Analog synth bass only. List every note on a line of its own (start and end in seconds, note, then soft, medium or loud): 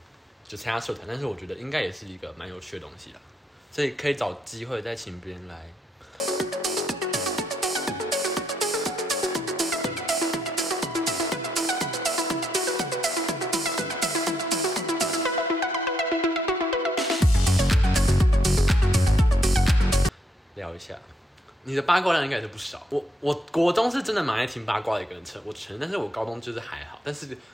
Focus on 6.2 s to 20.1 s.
6.28 6.38 F#1 medium
6.52 6.62 F#1 medium
6.65 6.75 F#1 medium
6.77 6.87 F#1 medium
7.02 7.12 F#1 medium
7.14 7.24 F#2 loud
7.26 7.36 G#1 medium
7.51 7.61 F#1 medium
7.63 7.73 F#1 loud
7.75 7.85 F#1 medium
8.00 8.10 F#1 medium
8.12 8.22 F#1 loud
8.25 8.35 F#1 medium
8.49 8.59 F#1 medium
8.61 8.71 F#1 medium
8.74 8.84 F#1 medium
8.98 9.08 F#2 medium
9.10 9.21 F#1 medium
9.23 9.33 F#1 medium
9.48 9.58 E1 medium
9.60 9.70 E1 loud
9.72 9.82 E1 medium
9.97 10.07 E1 medium
10.09 10.19 E1 loud
10.21 10.31 E1 medium
10.46 10.56 E1 medium
10.58 10.68 E1 medium
10.71 10.80 E1 medium
10.95 11.05 E1 medium
11.07 11.18 E2 medium
11.20 11.30 F#1 loud
11.44 11.54 E1 medium
11.57 11.67 E1 loud
11.69 11.79 E1 medium
11.94 12.03 E1 medium
12.06 12.16 E1 loud
12.18 12.28 E1 medium
12.43 12.53 E1 medium
12.55 12.65 E1 loud
12.67 12.77 E1 medium
12.92 13.02 E1 medium
13.04 13.14 E2 medium
13.16 13.26 F#1 medium
13.41 13.51 E1 medium
13.66 13.76 E1 medium
13.90 14.00 E1 medium
14.02 14.13 E1 loud
14.15 14.25 E1 medium
14.39 14.49 E1 medium
14.52 14.62 E1 loud
14.64 14.74 E1 medium
14.89 14.98 E1 medium
15.01 15.11 E2 medium
15.13 15.23 F#1 medium
17.34 17.44 F#1 medium
17.47 17.57 F#1 loud
17.59 17.69 F#1 medium
17.84 17.94 F#1 medium
17.96 18.06 F#1 loud
18.08 18.18 F#1 medium
18.33 18.43 F#1 medium
18.45 18.55 F#1 loud
18.58 18.67 F#1 medium
18.82 18.92 F#1 medium
18.94 19.04 F#2 loud
19.07 19.17 G#1 medium
19.31 19.41 F#1 medium
19.43 19.54 F#1 loud
19.56 19.66 F#1 medium
19.80 19.90 F#1 medium
19.92 20.03 F#1 loud
20.05 20.09 F#1 medium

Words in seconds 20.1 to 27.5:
聊一下。你的八卦量应该也是不少。我我国中是真的蛮爱听八卦的一个人承我承认，但是我高中就是还好，但是